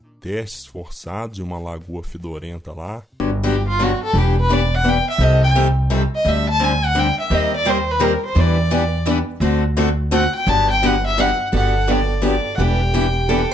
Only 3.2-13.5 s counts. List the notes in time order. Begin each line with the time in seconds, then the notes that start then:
Already playing: G1
3.43 D3 F#3 B3 D4 G4
3.68 F4
3.79 D3 F#3 B3 D4 F#4 G4
4.03 A4
4.13 E1 E3 B3 D4 G4
4.40 B4
4.49 E3 B3 D4 G4 D5
4.75 F#5
4.84 E3 B3 D4 G4
4.89 G5
5.10 E5
5.18 C2 C3 D#3 G3 C4 G4 A4
5.23 D#5
5.44 G5
5.55 C3 D#3 G3 C4 G4 A4
5.90 C3 D#3 G3 C4 G4 A4
6.15 D#5
6.25 D2 D3 G3 C4 D4 G4
6.29 E5
6.49 A5
6.59 D3 G3 C4 D4 G4 G#5
6.85 F#5
6.95 D3 G3 C4 D4 G4
6.99 G5
7.20 E5
7.30 D#2 D#3 G3 A#3 C4 D#4 G4 A#4 C5 D#5
7.56 D5
7.65 D#3 G3 A#3 C4 D#4 G4 A#4 C5
7.91 B4
8.00 D#3 G3 A#3 C4 D#4 G4 A#4 C5
8.25 C5
8.35 E2 E3 G3 B3 D4 E4 G4 B4
8.39 D5
8.71 E3 G3 B3 D4 E4 G4 B4
9.06 E3 G3 B3 D4 E4 G4 B4
9.40 D2 D3 A3 C4 F#4 A4
9.77 D3 A3 C4 F#4 A4
10.11 D3 A3 C4 F#4 A4 F#5
10.35 G5
10.47 G1 D3 F#3 B3 D4 G4 A5
10.71 G5
10.82 D3 F#3 B3 D4 G4 F#5
11.06 E5
11.17 D3 F#3 B3 D4 G4 F#5
11.52 G1 D3 F#3 B3 D4 G4 A4 F#5
11.87 D3 F#3 B3 D4 G4 D5
12.22 D3 F#3 B3 D4 G4
12.26 D5
12.55 E1 E3 G3 B3 D4 F#5
12.59 E4 G4 B4 G5
12.94 E3 G3 B3 D4 E4 G4 B4
13.29 E3 G3 B3 D4 E4 G4 A4 B4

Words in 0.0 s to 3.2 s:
testes forçados em uma lagoa fedorenta lá.